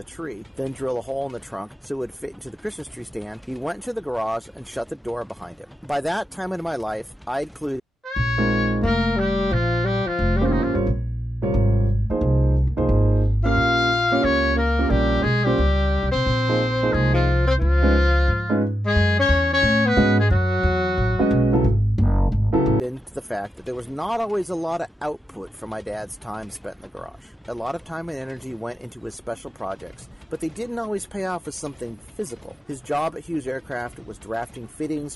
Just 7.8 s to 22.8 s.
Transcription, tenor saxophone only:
8.83 A#3
9.16 G3
9.52 F3
9.85 G3
10.06 F3
10.36 G3
10.44 F3
10.49 D#3
10.61 F3
13.43 F4
14.23 C#4
14.56 A#3
14.89 G3
15.22 G#3
15.44 G3
16.11 C4
16.93 G#3
17.13 F3
17.47 C4
17.59 F3
18.85 G#3
19.19 C#4
19.53 C#4
19.85 B3
20.20 G#3
20.31 F#3

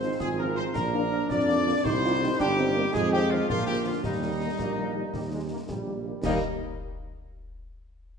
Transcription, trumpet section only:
Already playing: C5
0.20 G#4
0.38 A#4
0.56 C5
0.74 A#4
1.29 D5
1.84 C5
2.39 G4
2.94 G#4
3.12 G4
3.31 F4
3.49 F4
3.66 G4
3.84 F4
4.04 D#4
6.23 D#4

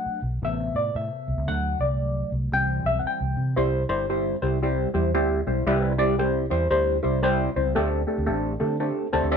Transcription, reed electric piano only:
Already playing: F#3 A3 D4 F#5
0.42 C3 A3 B3 E5
0.76 D5
0.96 E5
1.47 D3 F#3 A3 F#5
1.81 D5
2.52 E3 G3 C4 G5
2.86 E5
2.99 F#5
3.07 G5
3.56 G3 C4 E4 G4 C5
3.89 G3 C4 E4 G4 C5
4.10 G3 C4 E4 G4 C5
4.42 G3 C4 E4 G4 C5
4.62 G3 C4 E4 G4 C5
4.94 G3 C4 E4 G4 C5
5.14 G3 C4 E4 G4 C5
5.47 G3 C4 E4 G4 C5
5.67 G3 C4 E4 G4 B4
5.98 G3 C4 E4 G4 D5
6.19 G3 C4 E4 G4 C5
6.50 G3 C4 E4 G4 C5
6.71 G3 C4 E4 G4 C5
7.02 G3 C4 E4 G4 C5
7.23 G3 C4 E4 G4 C5
7.56 G3 C4 E4 G4 C5
7.75 A3 C4 D4 G4 A4
8.07 A3 C4 D4 G4 A4
8.26 A3 C4 D4 G4 A4
8.60 A3 C4 D4 G4 A4
8.80 A3 C4 D4 G4 A4
9.13 A3 C4 D4 G4 A4
9.31 A3 C4 D4 G4 A4

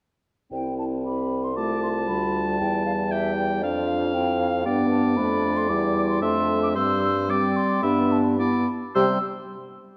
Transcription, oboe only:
1.57 A5
3.12 G5
3.63 F5
4.65 D5
6.22 E5
6.75 C5
7.29 D5
7.82 E5
8.39 D5
8.95 C5

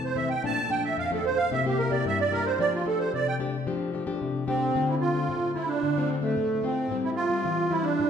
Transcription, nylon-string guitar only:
Already playing: C3 E3 A3 C4
0.15 E3 A3 C4
0.43 A#2 F3 A3 D4
0.69 F3 A3 D4
0.97 F2
1.11 F3 A3 D4
1.23 F3 A3 D4
1.51 C3 A#3 E4 G4
1.66 A#3 E4 G4
1.90 A#3 E4 G4
2.05 G2
2.32 A#3 E4 G4
2.59 F3 A3 D4 G4
2.85 A3 D4 G4
3.13 C3
3.39 A3 D4 G4
3.67 F3 A3 D4 G4
3.94 A3 D4 G4
4.06 A3 D4 G4
4.21 C3
4.47 A3 D4 G4
4.75 D3 A3 C4 F4
5.14 A3 C4 F4
5.29 A2
5.55 A3 C4 F4
5.83 D3
5.97 A3 C4 F4
6.22 A3 C4 F4
6.36 A2
6.63 A3 C4 F4
6.91 A2 G3 C4 E4
7.30 G3 C4
7.45 E3
7.71 G3 C4 E4
7.99 A2

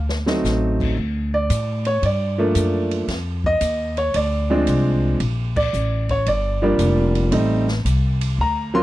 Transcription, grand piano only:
0.26 F#3 A3 C4 D#4
1.34 D5
1.87 C#5
2.05 D5
2.38 F3 A3 A#3 D4
3.46 D#5
3.98 C#5
4.16 D5
4.50 F3 G#3 C4 D4
5.57 D5
6.11 C#5
6.28 D5
6.62 F3 G3 A#3 D4
7.31 G3 A3 C4 D#4
8.41 A#5
8.74 F#3 A#3 C4 F4 C6

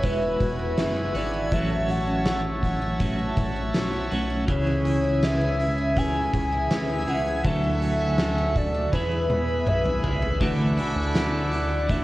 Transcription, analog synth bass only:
Already playing: E1
0.41 E1
0.77 F#1
1.15 G#1
1.52 A1
3.37 A1
3.74 B1
4.12 B1
4.49 C#2
6.34 C#2
6.70 D2
7.07 C#2
7.44 D2
8.93 E2
9.29 E2
9.66 B1
10.03 C#2
10.41 D2
10.96 D2
11.14 D2

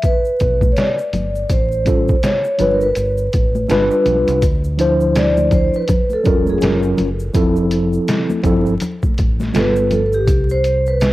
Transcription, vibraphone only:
0.05 B4
0.72 C#5
0.78 D5
1.51 C5
2.24 C#5
2.74 A#4
2.83 B4
5.17 D5
5.54 C5
5.76 B4
6.13 A4
6.50 G#4
9.57 B4
9.93 A4
10.14 G4
10.51 C5
10.88 B4

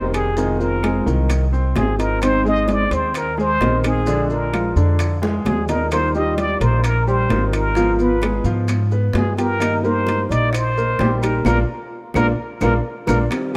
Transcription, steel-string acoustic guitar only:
Already playing: D#3 G3 C4 G4
0.14 G3 C4 G4
0.36 C3 D#3 G#3 C4 F4
0.60 D#3 G#3 C4 F4
0.83 D#3 G#3 C4 F4
1.30 muted steel-string acoustic guitar stroke
1.76 D#3 G#3 C4 F4
1.99 D#3 G#3 C4 F4
2.22 D#3 G#3 C4 D#4 G#4
2.45 G#3 C4 D#4 G#4
2.68 G#3 C4 D#4 G#4
3.15 muted steel-string acoustic guitar stroke
3.60 G#3 C4 D#4 G#4
3.84 G#3 C4 D#4 G#4
4.07 F3 G#3 D4 F4
4.30 G#3 D4 F4
4.53 F3 G#3 D4 F4
4.99 muted steel-string acoustic guitar stroke
5.45 F3 G#3 D4 F4
5.69 G#3 D4 F4
5.92 D#3 G3 D#4 F4
6.15 G3 D#4 F4
6.37 D#3 G3 D#4 F4
6.84 muted steel-string acoustic guitar stroke
7.29 D#3 G3 D#4 F4
7.53 G3 D#4 F4
7.76 G#3 B3 F4
7.99 B3 F4
8.23 G#3 B3 F4
8.69 muted steel-string acoustic guitar stroke
9.14 G#3 B3 F4
9.38 B3 F4
9.59 D#3 G3 A#3 D#4 G4
9.84 G3 A#3 D#4 G4
10.06 G3 A#3 D#4 G4
10.53 muted steel-string acoustic guitar stroke
10.99 G3 A#3 D#4 G4
11.23 G3 A#3 D#4 G4
11.46 G#3 A#3 D4
12.15 G#3 A#3 D4
12.61 G#3 A#3 D4
13.07 G#3 A#3 D4
13.30 D#3 G3 C4 G4

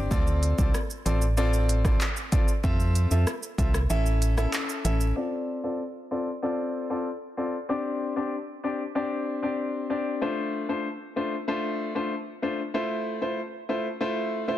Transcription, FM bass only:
0.11 D2
0.59 C2
1.06 A1
2.64 F2
3.11 F2
3.58 C2
3.90 A1
4.85 A1

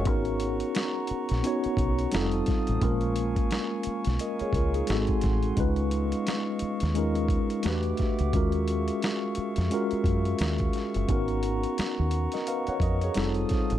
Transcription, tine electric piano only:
Already playing: G#4 C#5
0.04 B3 C#4 D#4 F#4
0.09 A#4
1.43 B3 C#4 D#4 F#4 C#5
2.12 G3 C4 D#4 F4
2.16 A4
2.81 G#3 A#3 C#4 F4 A#4
4.21 A#4 D#5
4.41 G#4 C#5
4.55 F4 A#4
4.75 D#4 G#4
4.87 G#3 B3 D#4 F#4 A4
4.95 C4
5.56 G#3 C#4 D#4 F4 B4
6.94 G#3 C#4 D#4 F4 A#4
7.63 A3 D4 F#4 G4 B4
8.32 G#3 C#4 F4 F#4 A#4
9.70 G#3 C#4 F4 F#4 A#4
11.08 B3 C#4 D#4 F#4
11.12 A#4
12.34 A#4 D#5
12.48 B4 F5
12.68 C#5 F#5
12.82 A#4 D#5
13.03 G#4 C#5
13.15 G3 C4 D#4 F4 A4

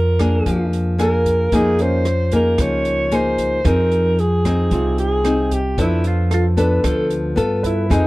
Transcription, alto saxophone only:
Already playing: A#4
1.02 A#4
1.55 G#4
1.82 C5
2.35 A#4
2.61 C#5
3.15 C5
3.67 A#4
4.19 G#4
5.00 G#4
5.54 G4
5.81 E4
6.07 F4
6.34 F4
6.59 B4
6.85 A4
7.66 E4
7.93 D#4

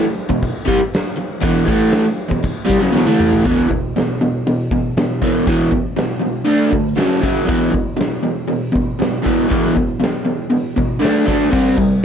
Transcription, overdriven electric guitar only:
0.03 muted overdriven electric guitar stroke
0.29 E2 B2
0.65 C3 G3
0.79 muted overdriven electric guitar stroke
1.17 muted overdriven electric guitar stroke
1.41 E2 B2 E3
1.66 A2 E3 A3
2.05 muted overdriven electric guitar stroke
2.29 E2 B2
2.65 C3 G3
2.79 F#2 C#3
2.92 E2 B2
3.06 A2 E3 A3
3.44 E2 B2 E3
3.69 E2 B2
3.96 E2 B2
4.21 E2 B2
4.47 E2 B2
4.72 E2 B2
4.97 E2 B2
5.22 E2 B2 E3
5.47 E2 B2 E3
5.71 E2 B2
5.96 E2 B2
6.20 E2 B2
6.45 D3 A3 D4
6.71 D3 A3
6.96 F#2 C#3 F#3
7.21 F#2 C#3 F#3
7.46 E2 B2 E3
7.72 E2 B2
7.97 E2 B2
8.23 E2 B2
8.48 E2 B2
8.72 E2 B2
8.99 E2 B2
9.22 E2 B2 E3
9.47 E2 B2 E3
9.75 E2 B2
10.00 E2 B2
10.25 E2 B2
10.50 E2 B2
10.76 E2 B2
11.00 D3 A3 D4
11.26 D3 A3 D4
11.51 C3 G3 C4
11.77 C3 G3

